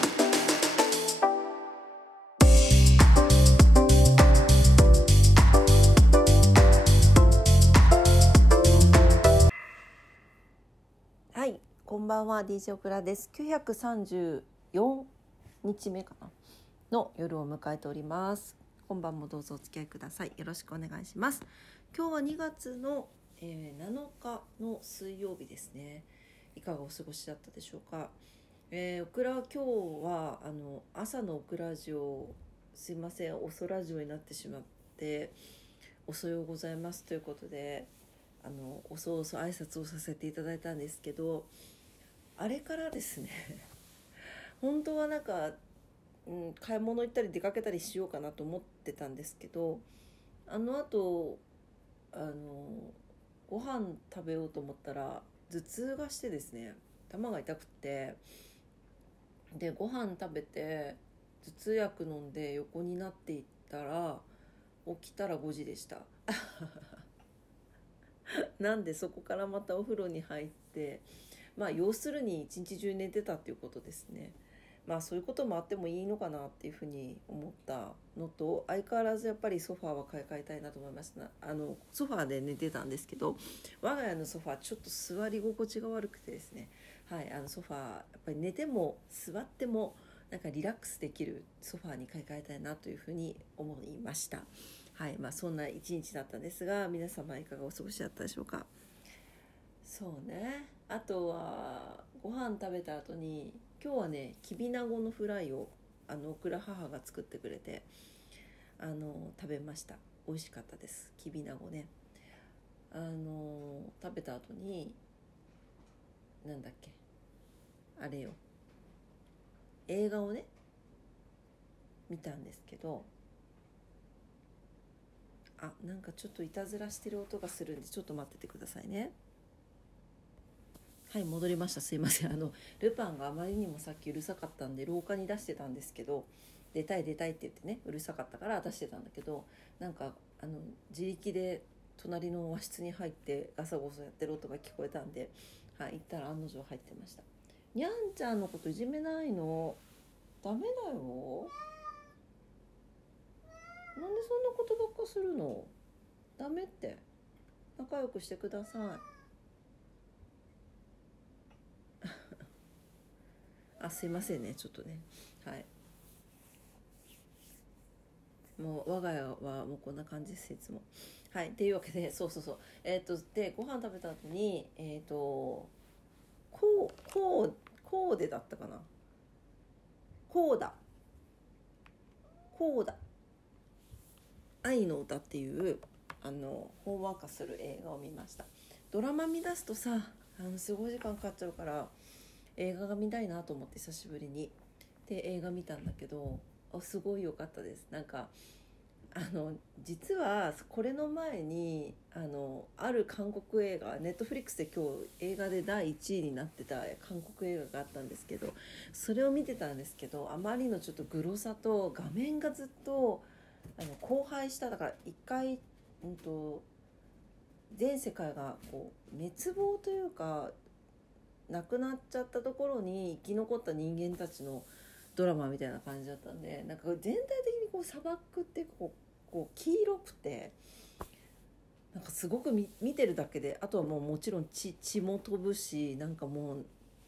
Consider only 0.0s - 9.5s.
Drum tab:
CC |----------------|x---------------|----------------|----------------|
HH |x-o-x-o---------|x-o-x-o-x-o-x-o-|x-o-x-o-x-o-x-o-|x-o-x-o-x-o-x-o-|
SH |xxxxxxxx--------|xxxxxxxxxxxxxxxx|xxxxxxxxxxxxxxxx|xxxxxxxxxxxxxxxx|
CP |----------------|----x-------x---|----x-------x---|----x-------x---|
SD |oooooo----------|----------------|----------------|----------------|
BD |o---------------|o---o---o---o---|o---o---o---o---|o---o---o---o---|